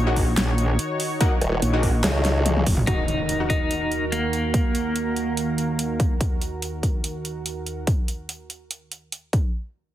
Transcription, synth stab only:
0.07 A#3 D#4 F#4
1.21 A#3 D#4 F#4
1.73 A#3 D#4 F#4
2.87 A#3 D#4 F#4
3.40 A#3 D#4 F#4

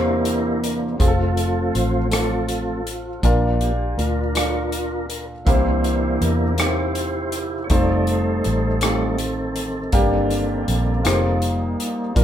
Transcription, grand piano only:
Already playing: C3 A#3 C4 E4 G4 C5
0.99 C4 F4 G#4
1.08 A4
2.11 C4 F4 A4
3.23 A#2 D4 F4 A#4
4.34 D4 F4 A4
5.46 C3 A#3 C4 E4 G4 C5
6.58 A#3 C4 D#4 G4 A#4
6.65 E4
7.70 A3 C4 D#4 F4 C5
8.82 A3 C4 D#4 F4 G4
9.93 G2 A#3 D4 G4
11.03 A#3 D#4 F4 G4 C5
12.15 A#2 D4 F4 A#4

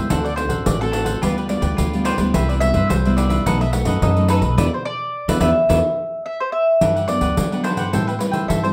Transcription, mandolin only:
Already playing: C5
0.25 D5
0.36 C5
0.66 D5
0.81 A4
1.23 B4
1.50 D5
2.05 C5
2.34 E5
2.49 D5
2.60 E5
2.89 C5
3.17 D5
3.46 F#5
3.61 E5
3.73 F#5
4.03 D#5
4.30 B4
4.58 D5
4.74 C5
4.85 D5
5.41 E5
6.26 E5
6.40 C5
6.52 E5
7.08 D5
7.64 C5
8.07 B4
8.19 B4
8.48 E5
8.64 C5

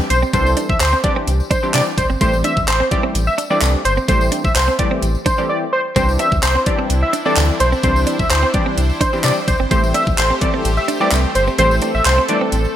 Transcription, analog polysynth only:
0.33 E3 G3 C4 D4 A4
1.03 E3 G3 C4 D4 G4
1.63 E3 G3 C4 D4 G4
2.21 E3 G3 A3 C4 G4
2.91 E3 G3 A3 C4 G4
3.50 E3 G3 A3 C4 D4
4.08 E3 G3 A3 C4 G4
4.79 E3 G3 A3 C4 G4
5.38 E3 G3 A3 C4 G4
5.96 E3 G3 C4 D4 G4
6.66 E3 G3 C4 D4 G4
7.26 E3 G3 C4 D4 A4
7.83 E3 G3 C4 D4 G4
8.54 E3 G3 C4 D4 G4
9.13 E3 G3 C4 D4 G4
9.71 E3 G3 A3 C4 G4
10.41 E3 G3 A3 C4 A4
11.00 E3 G3 A3 C4 G4
11.58 E3 G3 A3 C4 G4
12.29 E3 G3 A3 C4 D4

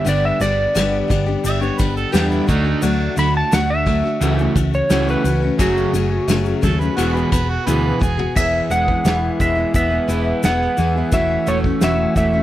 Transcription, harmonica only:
1.46 E5
1.61 C#5
1.78 B4
1.97 A4
2.13 G4
2.29 E4
2.48 D#4
2.83 D4
6.64 A4
6.80 B4
6.96 F#4
7.15 B4
7.32 B4
7.49 F#4
7.66 B4
8.02 G#4

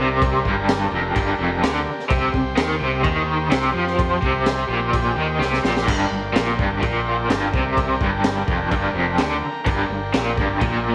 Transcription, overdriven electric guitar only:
Already playing: C3
0.45 G2
0.92 F2
1.15 G2
1.39 F2
1.62 D3
1.87 muted overdriven electric guitar stroke
2.09 C3
2.33 C3
2.57 D#3
2.80 C3
3.03 D#3
3.50 C3
3.73 F3
4.21 C3
4.68 A#2
5.17 D#3
5.40 C3
5.63 A#2
5.87 G2
6.11 G2
6.33 A#2
6.56 G2
6.80 A#2
7.29 G2
7.53 C3
8.01 G2
8.48 F2
8.72 G2
8.95 F2
9.20 D3
9.43 muted overdriven electric guitar stroke
9.66 G2
9.90 G2
10.13 A#2
10.37 G2
10.61 A#2

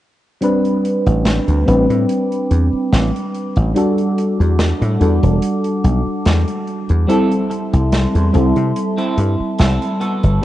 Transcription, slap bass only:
1.06 A1
1.48 D2
1.68 A1
1.90 A2
2.51 E2
2.73 muted slap bass stroke
2.92 A1
3.56 A1
4.40 E2
4.81 A2
5.01 E2
5.23 E1
5.84 B1
6.06 muted slap bass stroke
6.26 E2
6.90 E2
7.73 C2
8.15 E2
8.35 C2
8.56 C3
9.18 G2
9.40 muted slap bass stroke
9.60 C2
10.23 G1

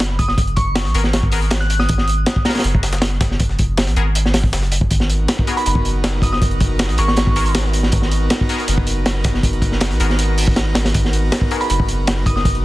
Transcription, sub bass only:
Already playing: F#1
0.85 A#1
0.94 G#1
1.89 G#1
2.64 F#1
3.87 A#1
3.96 G#1
4.53 F#1
4.91 G#1
5.66 F#1
6.89 A#1
6.99 G#1
7.93 G#1
8.68 F#1
9.91 A#1
10.00 G#1
10.95 G#1
11.70 F#1

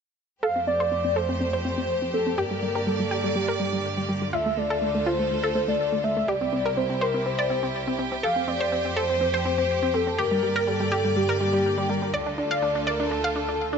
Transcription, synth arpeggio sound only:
0.43 A4
0.56 C4
0.67 C4
0.80 C5
0.92 C4
1.05 C4
1.16 A4
1.29 C4
1.40 C4
1.53 C5
1.65 C4
1.78 C4
2.02 C4
2.14 C4
2.27 C4
2.38 G4
2.51 G3
2.63 G3
2.75 A#4
2.87 G3
3.00 G3
3.11 G4
3.24 G3
3.36 G3
3.48 A#4
3.60 G3
3.73 G3
3.97 G3
4.09 G3
4.22 G3
4.33 F4
4.46 A3
4.57 A3
4.70 A4
4.82 A3
4.95 A3
5.06 F4
5.19 A3
5.31 A3
5.43 A4
5.55 A3
5.68 A3
5.92 A3
6.04 A3
6.17 A3
6.28 G4
6.41 C4
6.53 C4
6.66 A#4
6.77 C4
6.90 C4
7.01 C5
7.14 C4
7.26 C4
7.39 D5
7.50 C4
7.63 C4
7.87 C4
7.99 C4
8.12 C4
8.23 A4
8.36 C4
8.48 C4
8.61 C5
8.72 C4
8.85 C4
8.96 A4
9.09 C4
9.21 C4
9.34 C5
9.45 C4
9.58 C4
9.83 C4
9.94 C4
10.07 C4
10.18 G4
10.31 G3
10.43 G3
10.56 A#4
10.67 G3
10.80 G3
10.92 G4
11.05 G3
11.16 G3
11.29 A#4
11.40 G3
11.53 G3
11.78 G3
11.89 G3
12.02 G3
12.14 D5
12.26 D4
12.38 D4
12.51 F5
12.62 D4
12.75 D4
12.87 D5
13.00 D4
13.11 D4
13.24 F5
13.36 D4
13.49 D4
13.73 D4

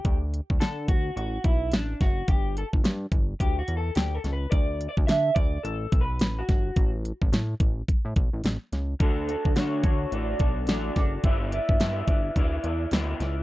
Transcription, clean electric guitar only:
Already playing: G4
0.60 A4
0.89 F#4
1.17 F#4
1.45 E4
1.73 D4
2.01 F#4
2.30 G4
2.58 A4
3.40 G4
3.59 F#4
3.77 A4
3.96 G4
4.14 A4
4.33 B4
4.51 D5
4.89 D5
5.07 E5
5.35 D5
5.63 A4
6.01 B4
6.39 F#4
9.00 D3 A3 D4 F#4 A4
9.27 D4 F#4 A4
9.56 D3 A3 D4 F#4 A4
9.83 D4 F#4 A4
10.11 A3 D4 F#4 A4
10.40 D4 F#4 A4
10.68 D3 A3 D4 F#4 A4
10.96 D4 F#4 A4
11.24 G3 B3 E4 B4 D5
11.52 E4 B4 D5
11.79 G3 B3 E4 B4 D5
12.08 E4 B4 D5
12.36 B3 E4 B4 D5
12.64 E4 B4 D5
12.92 G3 B3 E4 B4 D5
13.20 E4 B4 D5

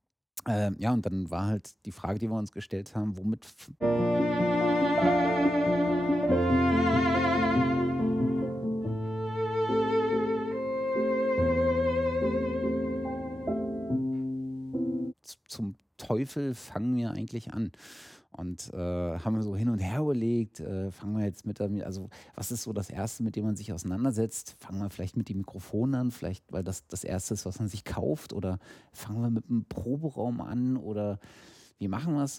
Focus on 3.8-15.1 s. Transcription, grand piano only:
Already playing: A#2
3.80 A#4 D5
3.98 F3
4.20 D4
4.39 F3
4.61 F4
4.82 D4
4.98 E5
5.02 F3 D5 F5
5.24 A4
5.45 D4
5.66 F3
5.87 F4
6.09 D4
6.23 D5
6.29 F2 A4 C5
6.50 C3
6.71 A3
6.93 C3
7.14 C4
7.35 A3
7.56 C3
7.77 F4
7.99 A3
8.20 C3
8.42 C4
8.63 A3
8.84 A2
9.68 A3 C4 G4
10.11 A3 C4 G4
10.95 A3 C4 G4
11.37 E2
12.21 A3 C4 G4
12.62 A3 C4 G4
13.05 G5
13.47 A3 C4 G4 E5
13.90 C3
14.73 B3 C4 E4

